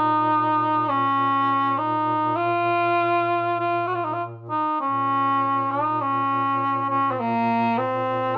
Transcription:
Already playing: A#2 D#4
0.89 C#4
1.78 D#4
2.36 F4
3.60 F4
3.87 F#4
3.95 F4
4.04 D#4
4.14 F4
4.50 D#4
4.81 A#2 C#4
5.71 D#4
6.01 C#4
6.90 C#4
7.11 C4
7.20 A#3
7.78 C4

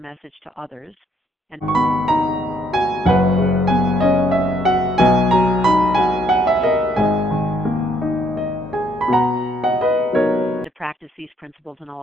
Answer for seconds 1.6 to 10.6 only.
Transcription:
Already playing: G#1 G#2 D#3 F#5 C#6
1.68 C#6
1.75 B3 B5
2.08 D#4 A#5
2.73 F#4 G#5
3.05 F#1 F#2 B4 F#5
3.38 C#3
3.67 B3 G#5
4.00 C#4 D#5
4.31 E5
4.65 F#4 F#5
4.98 B1 B2 D#5 G#5
5.31 F#3 A#5
5.64 D#4 B5
5.95 F#4 G#5
6.29 F#5
6.47 E5
6.63 A#4 D#5
6.96 G#1 G#2 D#5 G#5
7.31 D#3
7.65 A#3
8.02 D#4
8.37 D#5
8.73 G#4 G#5
9.01 B5
9.08 B2
9.13 F#5 A#5
9.64 D#5 F#5
9.81 B4 D#5
10.13 F#3 B3 D#4 A#4 C#5

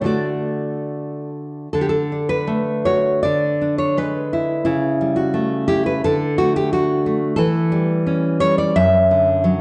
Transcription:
0.01 D3 A3 F#4
0.06 D5
1.73 D3 A4
1.81 G4
1.89 A4
2.12 D4
2.29 B4
2.47 A3
2.85 F#4 C#5
3.23 D3 D5
3.61 D4
3.78 C#5
3.97 G#3 B4
4.33 E4
4.65 C#3 E4
5.01 G3
5.16 F#4
5.34 A3
5.68 E4 G4
5.86 B4
6.04 D3 A4
6.38 A3 F#4
6.56 G4
6.73 D4 F#4
7.06 A3
7.36 E3 A4
7.72 G3
8.06 C#4
8.40 G3 C#5
8.58 D5
8.76 F#2 E5
9.11 D3
9.44 F#3

